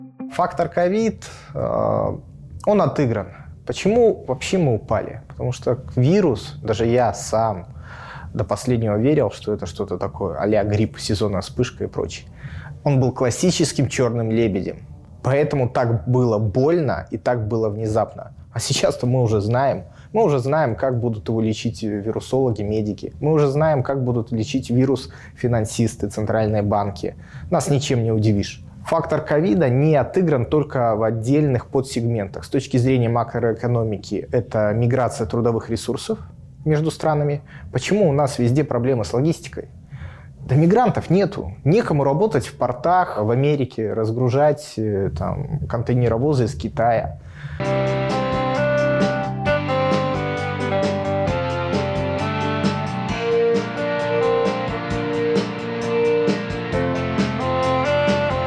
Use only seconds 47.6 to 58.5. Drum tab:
CC |--------|--------|--------|x-------|
HH |xxxxxxxx|xxxxxxxx|xxxxxxxx|-xxxxxxx|
SD |--o---o-|--o---o-|--o---o-|--o---o-|
BD |---o----|o--o----|o--o----|o------o|

CC |--------|--------|
HH |xxxxxxxx|xxxxxxxx|
SD |--o---o-|--o---o-|
BD |o------o|o------o|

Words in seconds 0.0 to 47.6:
Фактор COVID, э, он отыгран. Почему вообще мы упали? Потому что вирус, даже я сам до последнего верил, что это что-то такое, а грипп, сезонная вспышка и прочее. Он был классическим черным лебедем. Поэтому так было больно и так было внезапно. А сейчас-то мы уже знаем, мы уже знаем, как будут его лечить вирусологи, медики. Мы уже знаем, как будут лечить вирус финансисты, центральные банки. Нас ничем не удивишь. Фактор ковида не отыгран только в отдельных подсегментах. С точки зрения макроэкономики это миграция трудовых ресурсов между странами. Почему у нас везде проблемы с логистикой? Да мигрантов нету. Некому работать в портах в Америке, разгружать э, там, контейнеровозы из Китая.